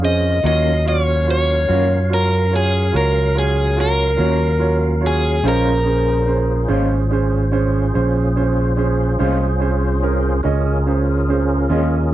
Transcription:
Already playing: F2 C#4 F4 G#4 A#4
0.02 C#4 G#4 C5 D#5
0.43 D#2 D#3 F#3 A#3 C#4 F4 F#4 A#4 C#5 D#5 F5
0.85 F4 F#4 C#5
1.27 F4 F#4 C#5
1.31 C#5
1.68 F#2 D#3 A#3 C#4 F4 F#4 C#5
2.09 F4 F#4 C#5
2.14 A#4
2.51 F4 F#4 C#5
2.56 G#4
2.92 C#2 F4 F#4 C#5
2.97 A#4
3.35 F4 F#4 C#5
3.39 G#4
3.76 F4 F#4 C#5
3.81 A#4
4.17 D#2 D#3 A#3 C#4 F4 F#4 C#5
4.59 F4 F#4 C#5
5.01 F4 F#4 C#5
5.07 G#4
5.43 A#1 A#2 G#3 C#4 F4 G#4 C5
5.48 A#4
5.84 C#4 G#4 C5
6.26 C#4 G#4 C5
6.68 G#1 A#2 G#3 C#4 F4 G#4 C5
7.11 C#4 G#4 C5
7.52 C#4 G#4 C5
7.94 A#1 C#4 G#4 C5
8.36 C#4 G#4 C5
8.77 C#4 G#4 C5
9.19 C2 A#2 G#3 C#4 F4 G#4 C5
9.60 C#4 G#4 C5
10.02 C#4 G#4 A#4
10.43 C#2 C#4 F4 G#4 A#4 D#5
10.86 C#4 G#4 C5
11.29 C#4 G#4 C5
11.70 D#2 A#2 G#3 C#4 F4 G#4 D#5

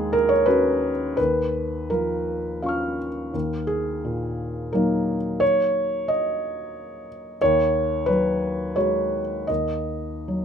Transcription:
Already playing: D#2 G#3 G#4
0.13 A#4
0.29 C#5
0.46 C#4 F#4 B4
1.17 D#2 B4
1.90 F3 A#4
2.62 C#4 F4 F5 C#6
2.69 F6
3.34 D#2
3.67 G#4
4.04 A#2
4.73 F#3 A#3 D#4 A#4
5.40 C#5
6.08 D#5
7.41 D#2 C#5
8.06 F#3 B4
8.76 G#3 F#4 C#5
9.47 D#2 D#5
10.28 F#3

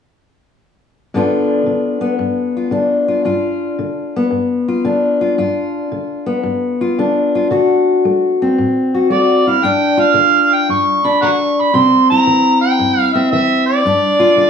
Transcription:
1.14 G2 D3 B3 D4 F4
1.66 D3
2.01 B3
2.19 G2
2.57 F4
2.71 D3 D4
3.08 F4
3.25 G2 F4
3.79 D3
4.16 B3
4.30 G2
4.68 F4
4.85 D3 D4
5.21 F4
5.38 G2 F4
5.92 D3
6.26 B3
6.43 G2
6.81 F4
6.98 D3 D4
7.35 F4
7.51 D3 F#4
8.05 A3
8.42 C4
8.58 A2
8.94 F#4
9.10 A3 F#4 D5
9.47 E4 F5
9.63 G2 D4 G5
9.97 F4 F5
10.14 D3
10.54 G5
10.69 G2 C#6
11.05 D4 B5
11.22 D3 F#5 A#5 C#6
11.61 B5
11.74 C3 C4 C6
12.10 E4 A#5
12.27 E3
12.61 G5
12.79 G2
13.00 F5
13.13 C4 E5
13.31 E3 E5
13.66 D5
13.85 G2 D4
14.20 F4
14.37 D3

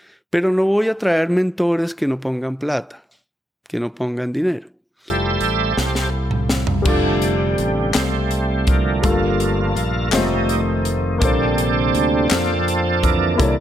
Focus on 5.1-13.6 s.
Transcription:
Already playing: F1 G3 A3 E4 F4 G4 A4 C5 E5
5.41 A1, closed hi-hat
5.77 C2, snare
5.95 snare
6.31 mid tom
6.49 snare
6.67 floor tom
6.82 F1 G3 D4, kick, crash
6.86 C3 D3 G3 A3 D4 F4 A4
7.22 closed hi-hat
7.58 A1, closed hi-hat
7.94 C2 G3 A3, snare, clap, closed hi-hat
7.98 C4
8.31 closed hi-hat
8.67 D3 F3 A#3, kick, closed hi-hat
9.02 G1 G2 G3 A3 A#3 F4 A4, kick, closed hi-hat
9.10 A#3
9.40 closed hi-hat
9.76 A#1 A#3, closed hi-hat
10.11 F1 C3 D#3 G3 G#3 A3 D#4 F4 C5, snare, clap, closed hi-hat
10.17 A3
10.49 closed hi-hat
10.85 closed hi-hat
11.18 A#1 A#2 C3 D3 G3 A#3 C4 D4 A4, kick, closed hi-hat
11.22 D4 A4 C5
11.58 closed hi-hat
11.95 D2, closed hi-hat
12.29 F2 F3 C4, snare, clap, closed hi-hat
12.68 closed hi-hat
13.03 D3 E3 A#3, kick, closed hi-hat
13.36 C3 E3 A#3 E4, closed hi-hat
13.40 C2 A#3 D4 A4 C#5, kick
13.49 D5

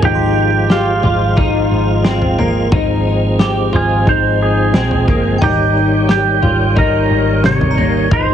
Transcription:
Already playing: F3 G#3
0.02 G#1 D#4 F4 G4, floor tom
0.15 C6
0.70 F4 G4, snare
1.03 G#1 F4, floor tom
1.37 D#4, kick, floor tom
1.71 G#1
2.04 C4, snare
2.22 floor tom
2.38 A#3 A#5, floor tom
2.72 G#1 F3 C4 D#4, kick, floor tom
3.39 G4, snare
3.73 G#1 F4 G#4, floor tom
4.07 G#1 D#4 C5, kick
4.42 G#4
4.74 A#1 C4, snare
4.91 floor tom
5.08 G1 A#3, kick, floor tom
5.38 G#1 D#3 G3 D#4 C#5 G5, floor tom
5.43 G4 A#5
6.09 G4, snare
6.42 G#1 F4, floor tom
6.76 D#4 A#4, kick, floor tom
7.11 G#1
7.44 C3 C#5, snare
7.61 floor tom
7.71 A#5
7.77 A#3, floor tom
8.11 G#1 F3 G#3 D#4 C5, kick, floor tom

